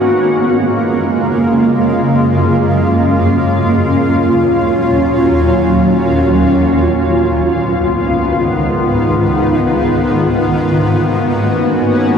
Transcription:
0, 0, Header, 1, 2, 480
1, 0, Start_track
1, 0, Key_signature, 6, "major"
1, 0, Tempo, 500000
1, 11692, End_track
2, 0, Start_track
2, 0, Title_t, "Ambient pad"
2, 0, Program_c, 0, 92
2, 56, Note_on_c, 0, 42, 80
2, 57, Note_on_c, 0, 49, 73
2, 57, Note_on_c, 0, 56, 74
2, 57, Note_on_c, 0, 58, 71
2, 57, Note_on_c, 0, 65, 86
2, 3362, Note_off_c, 0, 42, 0
2, 3362, Note_off_c, 0, 49, 0
2, 3362, Note_off_c, 0, 56, 0
2, 3362, Note_off_c, 0, 58, 0
2, 3396, Note_on_c, 0, 46, 74
2, 3396, Note_on_c, 0, 54, 74
2, 3397, Note_on_c, 0, 61, 75
2, 3398, Note_on_c, 0, 39, 80
2, 6701, Note_off_c, 0, 46, 0
2, 6701, Note_off_c, 0, 54, 0
2, 6702, Note_off_c, 0, 39, 0
2, 6702, Note_off_c, 0, 61, 0
2, 6735, Note_on_c, 0, 44, 72
2, 6736, Note_on_c, 0, 37, 82
2, 6736, Note_on_c, 0, 51, 75
2, 6736, Note_on_c, 0, 59, 72
2, 10035, Note_off_c, 0, 65, 0
2, 10040, Note_off_c, 0, 44, 0
2, 10041, Note_off_c, 0, 37, 0
2, 10041, Note_off_c, 0, 59, 0
2, 10072, Note_on_c, 0, 44, 80
2, 10073, Note_on_c, 0, 58, 77
2, 10073, Note_on_c, 0, 59, 75
2, 10073, Note_on_c, 0, 61, 73
2, 10073, Note_on_c, 0, 66, 91
2, 11692, Note_off_c, 0, 44, 0
2, 11692, Note_off_c, 0, 51, 0
2, 11692, Note_off_c, 0, 58, 0
2, 11692, Note_off_c, 0, 59, 0
2, 11692, Note_off_c, 0, 61, 0
2, 11692, Note_off_c, 0, 66, 0
2, 11692, End_track
0, 0, End_of_file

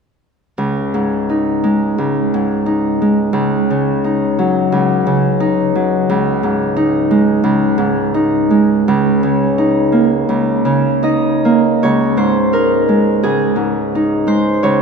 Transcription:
0, 0, Header, 1, 2, 480
1, 0, Start_track
1, 0, Tempo, 713436
1, 386, Time_signature, 4, 2, 24, 8
1, 1342, Tempo, 681044
1, 5182, Tempo, 709220
1, 7102, Tempo, 751880
1, 7582, Tempo, 804290
1, 8062, Tempo, 702576
1, 10099, End_track
2, 0, Start_track
2, 0, Title_t, "Harp"
2, 0, Program_c, 0, 46
2, 389, Note_on_c, 0, 37, 41
2, 633, Note_on_c, 0, 44, 31
2, 871, Note_on_c, 0, 63, 32
2, 1101, Note_on_c, 0, 56, 31
2, 1326, Note_off_c, 0, 37, 0
2, 1334, Note_on_c, 0, 37, 35
2, 1576, Note_off_c, 0, 44, 0
2, 1585, Note_on_c, 0, 44, 34
2, 1804, Note_off_c, 0, 63, 0
2, 1812, Note_on_c, 0, 63, 33
2, 2054, Note_off_c, 0, 56, 0
2, 2062, Note_on_c, 0, 56, 33
2, 2274, Note_off_c, 0, 37, 0
2, 2282, Note_on_c, 0, 37, 44
2, 2322, Note_off_c, 0, 44, 0
2, 2323, Note_off_c, 0, 56, 0
2, 2547, Note_on_c, 0, 49, 35
2, 2777, Note_off_c, 0, 63, 0
2, 2786, Note_on_c, 0, 63, 33
2, 3028, Note_on_c, 0, 54, 35
2, 3256, Note_off_c, 0, 37, 0
2, 3265, Note_on_c, 0, 37, 37
2, 3498, Note_off_c, 0, 49, 0
2, 3506, Note_on_c, 0, 49, 38
2, 3736, Note_off_c, 0, 63, 0
2, 3744, Note_on_c, 0, 63, 40
2, 3983, Note_off_c, 0, 54, 0
2, 3991, Note_on_c, 0, 54, 35
2, 4223, Note_off_c, 0, 37, 0
2, 4232, Note_on_c, 0, 37, 49
2, 4244, Note_off_c, 0, 49, 0
2, 4247, Note_off_c, 0, 54, 0
2, 4470, Note_on_c, 0, 44, 38
2, 4695, Note_off_c, 0, 63, 0
2, 4704, Note_on_c, 0, 63, 38
2, 4946, Note_on_c, 0, 56, 39
2, 5169, Note_off_c, 0, 37, 0
2, 5177, Note_on_c, 0, 37, 45
2, 5400, Note_off_c, 0, 44, 0
2, 5408, Note_on_c, 0, 44, 39
2, 5648, Note_off_c, 0, 63, 0
2, 5656, Note_on_c, 0, 63, 39
2, 5893, Note_off_c, 0, 56, 0
2, 5901, Note_on_c, 0, 56, 36
2, 6146, Note_off_c, 0, 37, 0
2, 6154, Note_on_c, 0, 37, 47
2, 6157, Note_off_c, 0, 44, 0
2, 6162, Note_off_c, 0, 56, 0
2, 6391, Note_on_c, 0, 49, 39
2, 6621, Note_off_c, 0, 63, 0
2, 6629, Note_on_c, 0, 63, 34
2, 6860, Note_on_c, 0, 58, 35
2, 7099, Note_off_c, 0, 37, 0
2, 7107, Note_on_c, 0, 37, 35
2, 7331, Note_off_c, 0, 49, 0
2, 7338, Note_on_c, 0, 49, 37
2, 7573, Note_off_c, 0, 63, 0
2, 7579, Note_on_c, 0, 63, 39
2, 7585, Note_on_c, 0, 75, 49
2, 7824, Note_off_c, 0, 58, 0
2, 7831, Note_on_c, 0, 58, 33
2, 8055, Note_off_c, 0, 37, 0
2, 8058, Note_on_c, 0, 73, 48
2, 8062, Note_on_c, 0, 37, 36
2, 8082, Note_off_c, 0, 49, 0
2, 8082, Note_off_c, 0, 58, 0
2, 8290, Note_on_c, 0, 44, 32
2, 8294, Note_on_c, 0, 72, 51
2, 8528, Note_off_c, 0, 63, 0
2, 8534, Note_on_c, 0, 63, 29
2, 8538, Note_on_c, 0, 70, 41
2, 8709, Note_off_c, 0, 72, 0
2, 8780, Note_on_c, 0, 56, 32
2, 9014, Note_off_c, 0, 37, 0
2, 9017, Note_on_c, 0, 68, 49
2, 9023, Note_on_c, 0, 37, 33
2, 9231, Note_off_c, 0, 44, 0
2, 9239, Note_on_c, 0, 44, 31
2, 9355, Note_off_c, 0, 70, 0
2, 9499, Note_off_c, 0, 63, 0
2, 9508, Note_on_c, 0, 63, 34
2, 9715, Note_off_c, 0, 56, 0
2, 9723, Note_on_c, 0, 56, 33
2, 9729, Note_on_c, 0, 72, 47
2, 9962, Note_off_c, 0, 73, 0
2, 9967, Note_off_c, 0, 37, 0
2, 9970, Note_on_c, 0, 73, 43
2, 9976, Note_on_c, 0, 37, 37
2, 9985, Note_off_c, 0, 44, 0
2, 9990, Note_off_c, 0, 56, 0
2, 9992, Note_off_c, 0, 68, 0
2, 9999, Note_off_c, 0, 75, 0
2, 10001, Note_off_c, 0, 63, 0
2, 10099, Note_off_c, 0, 37, 0
2, 10099, Note_off_c, 0, 72, 0
2, 10099, Note_off_c, 0, 73, 0
2, 10099, End_track
0, 0, End_of_file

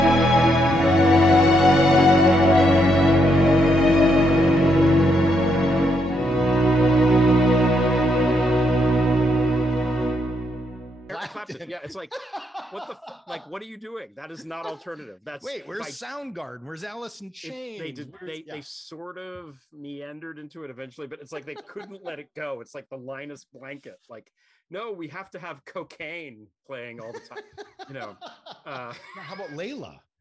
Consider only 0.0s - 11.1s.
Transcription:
0, 0, Header, 1, 6, 480
1, 0, Start_track
1, 0, Key_signature, 5, "major"
1, 0, Tempo, 1181102
1, 301, Time_signature, 4, 2, 24, 8
1, 784, Tempo, 1279318
1, 1264, Tempo, 1408451
1, 1744, Tempo, 1538462
1, 2224, Tempo, 1438849
1, 2704, Tempo, 1481481
1, 3838, End_track
2, 0, Start_track
2, 0, Title_t, "Violin section"
2, 0, Program_c, 0, 48
2, 0, Note_on_c, 0, 80, 96
2, 289, Note_off_c, 0, 80, 0
2, 304, Note_on_c, 0, 78, 103
2, 1021, Note_off_c, 0, 78, 0
2, 1021, Note_on_c, 0, 76, 77
2, 1263, Note_on_c, 0, 75, 79
2, 1264, Note_off_c, 0, 76, 0
2, 1743, Note_off_c, 0, 75, 0
2, 1744, Note_on_c, 0, 73, 66
2, 2224, Note_off_c, 0, 73, 0
2, 2225, Note_on_c, 0, 71, 67
2, 3496, Note_off_c, 0, 71, 0
2, 3838, End_track
3, 0, Start_track
3, 0, Title_t, "Violin section"
3, 0, Program_c, 1, 48
3, 0, Note_on_c, 1, 61, 56
3, 0, Note_on_c, 1, 73, 61
3, 68, Note_off_c, 1, 61, 0
3, 70, Note_on_c, 1, 56, 54
3, 186, Note_off_c, 1, 56, 0
3, 190, Note_on_c, 1, 61, 51
3, 302, Note_off_c, 1, 61, 0
3, 306, Note_on_c, 1, 61, 58
3, 414, Note_off_c, 1, 61, 0
3, 440, Note_on_c, 1, 64, 52
3, 549, Note_off_c, 1, 64, 0
3, 554, Note_on_c, 1, 66, 54
3, 668, Note_off_c, 1, 66, 0
3, 672, Note_on_c, 1, 71, 51
3, 790, Note_off_c, 1, 71, 0
3, 797, Note_on_c, 1, 66, 51
3, 907, Note_off_c, 1, 66, 0
3, 916, Note_on_c, 1, 64, 50
3, 1026, Note_on_c, 1, 61, 49
3, 1028, Note_off_c, 1, 64, 0
3, 1144, Note_off_c, 1, 61, 0
3, 1152, Note_on_c, 1, 64, 49
3, 1267, Note_off_c, 1, 73, 0
3, 1269, Note_off_c, 1, 64, 0
3, 1269, Note_on_c, 1, 58, 54
3, 1269, Note_on_c, 1, 70, 49
3, 1373, Note_off_c, 1, 58, 0
3, 1376, Note_on_c, 1, 61, 48
3, 1492, Note_on_c, 1, 64, 49
3, 1495, Note_off_c, 1, 61, 0
3, 1616, Note_off_c, 1, 64, 0
3, 1620, Note_on_c, 1, 66, 51
3, 1742, Note_on_c, 1, 64, 46
3, 1745, Note_off_c, 1, 66, 0
3, 1863, Note_off_c, 1, 64, 0
3, 1865, Note_on_c, 1, 61, 44
3, 1988, Note_on_c, 1, 58, 45
3, 1989, Note_off_c, 1, 61, 0
3, 2111, Note_off_c, 1, 58, 0
3, 2116, Note_on_c, 1, 61, 46
3, 2129, Note_off_c, 1, 70, 0
3, 2225, Note_on_c, 1, 66, 51
3, 2226, Note_on_c, 1, 71, 55
3, 2227, Note_off_c, 1, 61, 0
3, 3496, Note_off_c, 1, 66, 0
3, 3496, Note_off_c, 1, 71, 0
3, 3838, End_track
4, 0, Start_track
4, 0, Title_t, "Viola section"
4, 0, Program_c, 2, 48
4, 0, Note_on_c, 2, 52, 73
4, 0, Note_on_c, 2, 64, 68
4, 303, Note_on_c, 2, 61, 64
4, 304, Note_off_c, 2, 64, 0
4, 2127, Note_off_c, 2, 61, 0
4, 2128, Note_off_c, 2, 52, 0
4, 2223, Note_on_c, 2, 54, 53
4, 2225, Note_on_c, 2, 63, 55
4, 3494, Note_off_c, 2, 54, 0
4, 3496, Note_off_c, 2, 63, 0
4, 3838, End_track
5, 0, Start_track
5, 0, Title_t, "Cello section"
5, 0, Program_c, 3, 48
5, 0, Note_on_c, 3, 40, 70
5, 300, Note_on_c, 3, 42, 66
5, 301, Note_off_c, 3, 40, 0
5, 2126, Note_off_c, 3, 42, 0
5, 2221, Note_on_c, 3, 47, 54
5, 3492, Note_off_c, 3, 47, 0
5, 3838, End_track
6, 0, Start_track
6, 0, Title_t, "Double bass section"
6, 0, Program_c, 4, 48
6, 0, Note_on_c, 4, 28, 65
6, 303, Note_off_c, 4, 28, 0
6, 305, Note_on_c, 4, 30, 69
6, 2128, Note_off_c, 4, 30, 0
6, 2224, Note_on_c, 4, 35, 60
6, 3495, Note_off_c, 4, 35, 0
6, 3838, End_track
0, 0, End_of_file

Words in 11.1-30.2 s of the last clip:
Eric Clapton. Yeah, it's like what the f- like what are you doing? That is not alternative. That's wait, where's Soundgarden? Where's Alice in Chains? they did they yeah. they sort of meandered into it eventually, but it's like they couldn't let it go. It's like the Linus blanket. Like, no, we have to have cocaine playing all the time. You know. Uh, how about Layla?